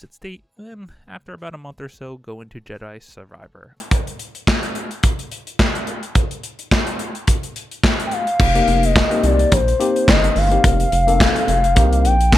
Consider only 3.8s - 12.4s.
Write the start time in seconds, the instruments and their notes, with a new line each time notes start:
3.91 kick, closed hi-hat
4.07 closed hi-hat
4.19 closed hi-hat
4.35 closed hi-hat
4.47 kick, snare, clap
4.63 closed hi-hat
4.75 closed hi-hat
4.91 closed hi-hat
5.03 kick, closed hi-hat
5.19 closed hi-hat
5.31 closed hi-hat
5.47 closed hi-hat
5.59 kick, snare, clap
5.75 closed hi-hat
5.87 closed hi-hat
6.03 closed hi-hat
6.15 kick, closed hi-hat
6.31 closed hi-hat
6.43 closed hi-hat
6.59 closed hi-hat
6.71 kick, snare, clap
6.87 closed hi-hat
6.99 closed hi-hat
7.15 closed hi-hat
7.27 kick, closed hi-hat
7.43 closed hi-hat
7.56 closed hi-hat
7.71 closed hi-hat
7.83 kick, snare, clap
8.00 closed hi-hat
8.07 soft synth lead G5
8.11 soft synth lead F5, closed hi-hat
8.27 closed hi-hat
8.39 analog synth bass F1, kick, crash
8.55 tine electric piano A#3 C4 D#4 G4, closed hi-hat
8.68 analog synth bass F1, closed hi-hat
8.83 soft synth lead D#5, closed hi-hat
8.96 kick, snare, clap
9.11 tine electric piano A#3 C4 D#4 G4, closed hi-hat
9.23 analog synth bass C2, soft synth lead D5, closed hi-hat
9.39 closed hi-hat
9.52 analog synth bass A#1, soft synth lead C5, kick, closed hi-hat
9.68 closed hi-hat
9.79 tine electric piano A#3 C4 D#4 G4, closed hi-hat
9.96 closed hi-hat
10.08 analog synth bass G1, soft synth lead D#5, kick, snare, clap
10.24 closed hi-hat
10.36 analog synth bass G1, soft synth lead F5, open hi-hat
10.51 tine electric piano A#3 C4 D#4 G4, closed hi-hat
10.64 analog synth bass F1, kick, closed hi-hat
10.80 closed hi-hat
10.92 analog synth bass F1, closed hi-hat
11.07 tine electric piano A#3 C4 D#4 A4, closed hi-hat
11.20 kick, snare, clap
11.36 closed hi-hat
11.48 analog synth bass F1, closed hi-hat
11.64 closed hi-hat
11.76 analog synth bass C2, tine electric piano A#3 C4 D#4 G4, kick, closed hi-hat
11.93 closed hi-hat
12.04 analog synth bass A#1, soft synth lead G5, closed hi-hat
12.21 closed hi-hat
12.32 analog synth bass F1, tine electric piano A#3 C4 D#4 G4, kick, snare, clap